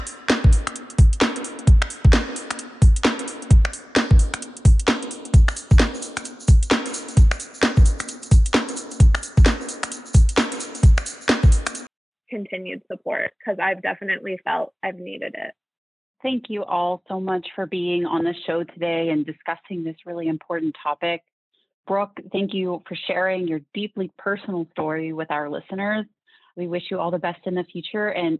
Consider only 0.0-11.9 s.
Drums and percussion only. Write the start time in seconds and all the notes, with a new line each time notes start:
0.07 open hi-hat
0.30 snare
0.44 kick
0.53 open hi-hat
0.67 finger snap, closed hi-hat
0.76 closed hi-hat
0.90 closed hi-hat
0.98 kick, open hi-hat
1.13 closed hi-hat
1.21 snare
1.36 closed hi-hat
1.44 open hi-hat
1.59 closed hi-hat
1.67 kick, closed hi-hat
1.82 finger snap
1.90 open hi-hat
2.05 kick
2.13 snare
2.36 open hi-hat
2.51 finger snap, closed hi-hat
2.59 closed hi-hat
2.82 kick, open hi-hat
2.96 closed hi-hat
3.05 snare
3.19 closed hi-hat
3.28 open hi-hat
3.42 closed hi-hat
3.51 kick, closed hi-hat
3.65 finger snap
3.73 open hi-hat
3.96 snare
4.11 kick
4.19 open hi-hat
4.34 finger snap, closed hi-hat
4.42 closed hi-hat
4.57 closed hi-hat
4.65 kick, open hi-hat
4.79 closed hi-hat
4.88 snare
5.03 closed hi-hat
5.11 open hi-hat
5.25 closed hi-hat
5.34 kick, closed hi-hat, shaker
5.48 finger snap, shaker
5.57 open hi-hat, shaker
5.71 kick, shaker
5.79 snare, shaker
5.94 shaker
6.02 open hi-hat, shaker
6.16 finger snap, closed hi-hat, shaker
6.25 closed hi-hat, shaker
6.40 shaker
6.48 kick, open hi-hat, shaker
6.63 closed hi-hat, shaker
6.71 snare, shaker
6.86 closed hi-hat, shaker
6.94 open hi-hat, shaker
7.08 closed hi-hat, shaker
7.17 kick, closed hi-hat, shaker
7.31 finger snap, shaker
7.40 open hi-hat, shaker
7.54 shaker
7.63 snare, shaker
7.77 kick, shaker
7.85 open hi-hat, shaker
7.99 finger snap, closed hi-hat, shaker
8.08 closed hi-hat, shaker
8.23 closed hi-hat, shaker
8.31 kick, open hi-hat, shaker
8.45 closed hi-hat, shaker
8.54 snare, shaker
8.69 closed hi-hat, shaker
8.76 open hi-hat, shaker
8.91 closed hi-hat, shaker
9.00 kick, closed hi-hat, shaker
9.15 finger snap, shaker
9.23 open hi-hat, shaker
9.37 kick, shaker
9.46 snare, shaker
9.61 shaker
9.69 open hi-hat, shaker
9.83 finger snap, closed hi-hat, shaker
9.92 closed hi-hat, shaker
10.06 shaker
10.14 kick, open hi-hat, shaker
10.29 closed hi-hat, shaker
10.38 snare, shaker
10.52 closed hi-hat, shaker
10.60 open hi-hat, shaker
10.75 closed hi-hat, shaker
10.83 kick, closed hi-hat, shaker
10.97 finger snap, shaker
11.06 open hi-hat, shaker
11.21 shaker
11.29 snare, shaker
11.43 kick, shaker
11.52 open hi-hat, shaker
11.66 finger snap, closed hi-hat, shaker
11.75 closed hi-hat, shaker